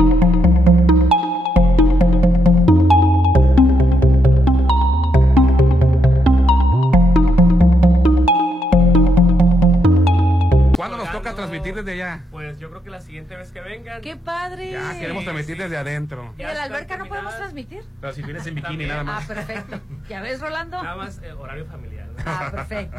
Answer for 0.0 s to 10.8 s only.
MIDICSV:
0, 0, Header, 1, 3, 480
1, 0, Start_track
1, 0, Tempo, 447761
1, 1673, Time_signature, 4, 2, 24, 8
1, 11525, End_track
2, 0, Start_track
2, 0, Title_t, "Synth pluck"
2, 0, Program_c, 0, 84
2, 0, Note_on_c, 0, 53, 103
2, 0, Note_on_c, 0, 63, 89
2, 221, Note_off_c, 0, 53, 0
2, 233, Note_on_c, 0, 53, 87
2, 460, Note_off_c, 0, 53, 0
2, 473, Note_on_c, 0, 53, 81
2, 701, Note_off_c, 0, 53, 0
2, 713, Note_on_c, 0, 53, 88
2, 940, Note_off_c, 0, 63, 0
2, 953, Note_on_c, 0, 63, 87
2, 1194, Note_on_c, 0, 80, 106
2, 1661, Note_off_c, 0, 53, 0
2, 1674, Note_on_c, 0, 53, 99
2, 1902, Note_off_c, 0, 63, 0
2, 1914, Note_on_c, 0, 63, 80
2, 2140, Note_off_c, 0, 53, 0
2, 2153, Note_on_c, 0, 53, 90
2, 2381, Note_off_c, 0, 53, 0
2, 2393, Note_on_c, 0, 53, 82
2, 2622, Note_off_c, 0, 53, 0
2, 2634, Note_off_c, 0, 80, 0
2, 2635, Note_on_c, 0, 53, 86
2, 2861, Note_off_c, 0, 63, 0
2, 2874, Note_on_c, 0, 63, 86
2, 3113, Note_on_c, 0, 80, 92
2, 3593, Note_off_c, 0, 80, 0
2, 3593, Note_on_c, 0, 48, 98
2, 3594, Note_off_c, 0, 53, 0
2, 3594, Note_off_c, 0, 63, 0
2, 3833, Note_on_c, 0, 60, 87
2, 4059, Note_off_c, 0, 48, 0
2, 4072, Note_on_c, 0, 48, 84
2, 4300, Note_off_c, 0, 48, 0
2, 4313, Note_on_c, 0, 48, 83
2, 4540, Note_off_c, 0, 48, 0
2, 4553, Note_on_c, 0, 48, 91
2, 4781, Note_off_c, 0, 60, 0
2, 4793, Note_on_c, 0, 60, 83
2, 5033, Note_on_c, 0, 82, 96
2, 5501, Note_off_c, 0, 48, 0
2, 5514, Note_on_c, 0, 48, 105
2, 5741, Note_off_c, 0, 60, 0
2, 5754, Note_on_c, 0, 60, 90
2, 5981, Note_off_c, 0, 48, 0
2, 5994, Note_on_c, 0, 48, 90
2, 6220, Note_off_c, 0, 48, 0
2, 6233, Note_on_c, 0, 48, 81
2, 6461, Note_off_c, 0, 48, 0
2, 6473, Note_off_c, 0, 82, 0
2, 6474, Note_on_c, 0, 48, 89
2, 6701, Note_off_c, 0, 60, 0
2, 6714, Note_on_c, 0, 60, 90
2, 6953, Note_on_c, 0, 82, 93
2, 7433, Note_off_c, 0, 82, 0
2, 7433, Note_on_c, 0, 53, 104
2, 7434, Note_off_c, 0, 48, 0
2, 7434, Note_off_c, 0, 60, 0
2, 7674, Note_on_c, 0, 63, 89
2, 7901, Note_off_c, 0, 53, 0
2, 7914, Note_on_c, 0, 53, 89
2, 8141, Note_off_c, 0, 53, 0
2, 8154, Note_on_c, 0, 53, 79
2, 8381, Note_off_c, 0, 53, 0
2, 8394, Note_on_c, 0, 53, 89
2, 8620, Note_off_c, 0, 63, 0
2, 8633, Note_on_c, 0, 63, 85
2, 8874, Note_on_c, 0, 80, 105
2, 9340, Note_off_c, 0, 53, 0
2, 9353, Note_on_c, 0, 53, 104
2, 9581, Note_off_c, 0, 63, 0
2, 9594, Note_on_c, 0, 63, 84
2, 9820, Note_off_c, 0, 53, 0
2, 9833, Note_on_c, 0, 53, 89
2, 10060, Note_off_c, 0, 53, 0
2, 10073, Note_on_c, 0, 53, 82
2, 10302, Note_off_c, 0, 53, 0
2, 10314, Note_off_c, 0, 80, 0
2, 10315, Note_on_c, 0, 53, 86
2, 10542, Note_off_c, 0, 63, 0
2, 10554, Note_on_c, 0, 63, 89
2, 10794, Note_on_c, 0, 80, 96
2, 11274, Note_off_c, 0, 53, 0
2, 11274, Note_off_c, 0, 63, 0
2, 11274, Note_off_c, 0, 80, 0
2, 11274, Note_on_c, 0, 48, 94
2, 11525, Note_off_c, 0, 48, 0
2, 11525, End_track
3, 0, Start_track
3, 0, Title_t, "808-style bass"
3, 0, Program_c, 1, 38
3, 0, Note_on_c, 1, 29, 113
3, 113, Note_on_c, 1, 27, 101
3, 129, Note_off_c, 1, 29, 0
3, 455, Note_off_c, 1, 27, 0
3, 473, Note_on_c, 1, 36, 108
3, 1165, Note_off_c, 1, 36, 0
3, 1673, Note_on_c, 1, 29, 115
3, 2831, Note_off_c, 1, 29, 0
3, 2873, Note_on_c, 1, 41, 103
3, 3565, Note_off_c, 1, 41, 0
3, 3593, Note_on_c, 1, 36, 115
3, 4285, Note_off_c, 1, 36, 0
3, 4314, Note_on_c, 1, 36, 109
3, 5274, Note_on_c, 1, 39, 99
3, 5290, Note_off_c, 1, 36, 0
3, 5502, Note_off_c, 1, 39, 0
3, 5514, Note_on_c, 1, 36, 107
3, 6114, Note_on_c, 1, 39, 100
3, 6130, Note_off_c, 1, 36, 0
3, 6414, Note_on_c, 1, 36, 104
3, 6430, Note_off_c, 1, 39, 0
3, 6699, Note_off_c, 1, 36, 0
3, 6714, Note_on_c, 1, 36, 104
3, 7193, Note_on_c, 1, 48, 101
3, 7210, Note_off_c, 1, 36, 0
3, 7422, Note_off_c, 1, 48, 0
3, 7434, Note_on_c, 1, 29, 108
3, 7794, Note_on_c, 1, 27, 103
3, 7810, Note_off_c, 1, 29, 0
3, 8136, Note_off_c, 1, 27, 0
3, 8153, Note_on_c, 1, 36, 110
3, 8845, Note_off_c, 1, 36, 0
3, 9354, Note_on_c, 1, 29, 116
3, 10511, Note_off_c, 1, 29, 0
3, 10554, Note_on_c, 1, 41, 105
3, 11245, Note_off_c, 1, 41, 0
3, 11274, Note_on_c, 1, 36, 113
3, 11525, Note_off_c, 1, 36, 0
3, 11525, End_track
0, 0, End_of_file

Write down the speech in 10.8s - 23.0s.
¿Cuándo nos toca transmitir desde allá? Pues yo creo que la siguiente vez que vengan. ¡Qué padre! Ya queremos transmitir sí. desde adentro. ¿Y de la alberca no podemos transmitir? Pero si vienes en bikini También. nada Ah, más. perfecto. ¿Ya ves, Rolando? Nada más eh, horario familiar. ¿no? Ah, perfecto.